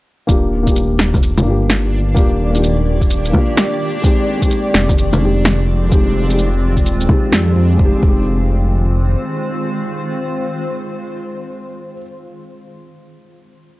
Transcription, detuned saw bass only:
0.29 D#1
1.46 G1
2.16 D#1
4.74 F1
5.92 F1
6.85 D#1
7.32 F2
7.56 F2
7.79 F1
8.03 F1

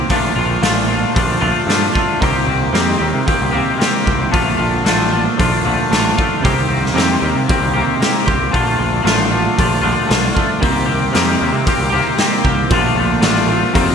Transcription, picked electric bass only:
0.10 A#1
0.36 A#1
0.62 A1
1.16 A#1
1.41 A#1
1.67 G2
2.22 C2
2.47 C2
2.73 F2
3.00 D#2
3.13 C3
3.41 C2
4.07 C2
4.33 A#1
4.60 A#1
4.85 A1
5.40 A#1
5.66 A#1
5.91 A1
6.44 C2
6.69 C2
6.94 F2
7.22 D#2
7.35 C3
7.60 C2
8.27 C2
8.54 A#1
8.79 A#1
9.05 A1
9.59 A#1
9.83 A#1
10.10 B1
10.63 C2
10.87 C2
11.15 F2
11.41 D#2
11.53 C3
11.78 C2
12.45 C2
12.71 A#1
12.95 A#1
13.20 A1
13.75 F1

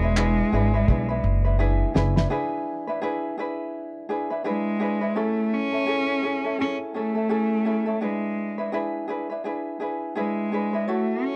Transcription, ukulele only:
0.02 D4 E4 B4
0.16 D4 E4 G#4 B4
0.52 D4 E4 G#4 B4
0.74 D4 E4 B4
0.88 D4 E4 G#4 B4
1.09 D4 E4 B4
1.45 D4 E4 B4
1.59 D4 E4 G#4 B4
1.94 D4 E4 G#4 B4
2.16 D4 E4 B4
2.30 D4 E4 G#4 B4
2.87 D4 E4 B4
3.02 D4 E4 G#4 B4
3.38 D4 E4 G#4 B4
4.09 D4 E4 G#4 B4
4.30 D4 E4 B4
4.44 D4 E4 G#4 B4
4.79 D4 E4 G#4 B4
5.01 D4 E4 B4
5.15 C#4 E4 G#4 A4
5.72 C#4 E4 A4
5.86 C#4 E4 G#4 A4
6.22 C#4 E4 G#4 A4
6.44 C#4 E4 A4
6.58 C#4 E4 G#4 A4
6.94 C#4 E4 G#4 A4
7.15 C#4 E4 A4
7.29 C#4 E4 G#4 A4
7.65 C#4 E4 G#4 A4
7.86 C#4 E4 A4
8.01 D4 E4 G#4 B4
8.58 D4 E4 B4
8.72 D4 E4 G#4 B4
9.08 D4 E4 G#4 B4
9.30 D4 E4 B4
9.44 D4 E4 G#4 B4
9.80 D4 E4 G#4 B4
10.15 D4 E4 G#4 B4
10.52 D4 E4 G#4 B4
10.73 D4 E4 B4
10.88 E4 F#4 A4 C#5

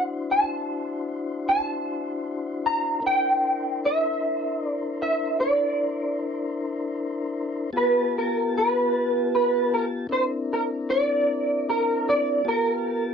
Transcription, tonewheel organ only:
Already playing: D4 E4 F#4 C5
3.01 D4 E4 A#4 C5
7.73 B3 F4 G4 A5
10.09 C4 D4 E4 A#4
12.45 B3 F4 G4 A5

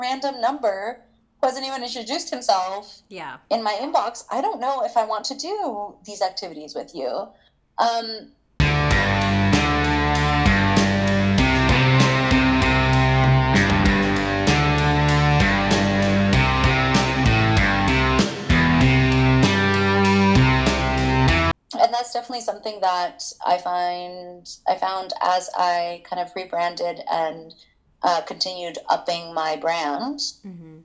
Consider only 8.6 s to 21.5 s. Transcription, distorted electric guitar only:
8.60 D3
8.91 G2
9.53 D3
10.45 G2
11.38 C3
11.70 C3
12.32 C3
12.62 C3
13.53 G2
13.85 G2
14.47 D3
15.40 G2
16.33 C3
16.64 C3
17.26 A2
17.57 G2
17.88 C3
18.19 muted distorted electric guitar stroke
18.49 E2
18.81 C3
19.43 G3
20.36 C3
21.28 E3

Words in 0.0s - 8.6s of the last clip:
random number who hasn't even introduced himself yeah. in my inbox, I don't know if I want to do these activities with you. Um,